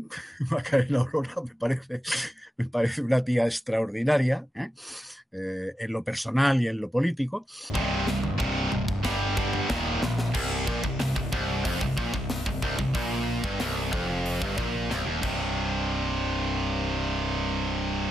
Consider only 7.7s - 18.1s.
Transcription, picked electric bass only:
\new Staff \with { instrumentName = "Picked electric bass" } { \clef bass \time 4/4 \key c \minor \tempo 4 = 92 c,,4 c,,8 c,,8 g,,4 ees,,8 bes,,8 | c,,8 bes,,16 c,,16 c,,16 c,,16 c,,8 f,,16 c,,16 bes,,16 c,,8 c,,16 c,,16 c,,16 | bes,,8. g,,16 c,,8 f,,8. g,,16 bes,,8 c,,16 ees,,16 c,,8~ | c,,1 | }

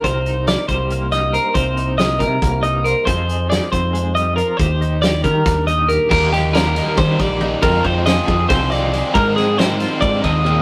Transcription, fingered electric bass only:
\new Staff \with { instrumentName = "Fingered electric bass" } { \clef bass \time 7/8 \key ees \major \tempo 4 = 138 c,4. c,2 | c,4. c8 c,4. | f,4. f,2 | ees,4. ees8 ees,4. |
ees,2 ees8 bes,,4 | f,8 f,4 f,8 c,4. | aes,2 aes,8 ees,4 | }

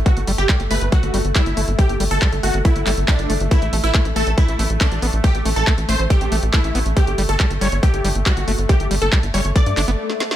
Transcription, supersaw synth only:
\new Staff \with { instrumentName = "Supersaw synth" } { \time 4/4 \key g \mixolydian \tempo 4 = 139 fis'8 r16 g'8 r16 b'16 r16 fis'8. r16 e'8. r16 | g'8 r16 a'8 r16 fis'16 r16 e'8. r16 d'8. r16 | e'8 r16 e'8 r16 a'16 r16 e'8. r16 d'8. r16 | g'8 r16 a'8 r16 c''16 r16 g'8. r16 e'8. r16 |
g'8 r16 a'8 r16 cis''16 r16 g'8. r16 fis'8. r16 | g'8 r16 a'8 r16 cis''16 r16 d''8. r4 r16 | }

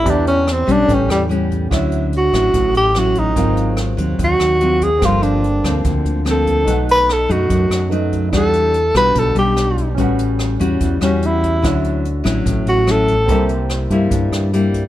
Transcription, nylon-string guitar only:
\new Staff \with { instrumentName = "Nylon-string guitar" } { \time 4/4 \key d \major \tempo 4 = 145 << { <b d' g'>4 r8 <g b cis'>4. <g b cis'>4 | <fis cis' e'>4 r8 <fis cis' e'>4. <fis cis' e'>4 | <fis bis eis'>4. <fis bis>4. <fis bis eis'>8 r8 | <f bes c'>4 r8 <f bes c'>4. <f bes c'>4 |
<fis a dis'>4 r8 <fis a dis'>4. <fis a dis'>4 | <g d' fis'>4 r8 <g d' fis'>4 <g d'>4. | <g cis' fis'>4. <g cis' fis'>4 <g cis' fis'>4. | <fis cis' e'>4 r8 <fis cis' e'>4. <fis cis' e'>8 r8 |
<g bes e'>4. <g bes e'>4. <g bes e'>4 | } \\ { e2 a,2 | d2 a,2 | gis,2 dis2 | g,2 d2 |
b,2 fis,2 | e2 b,2 | a,2 e2 | d2 a,2 |
c2 g,2 | } >> }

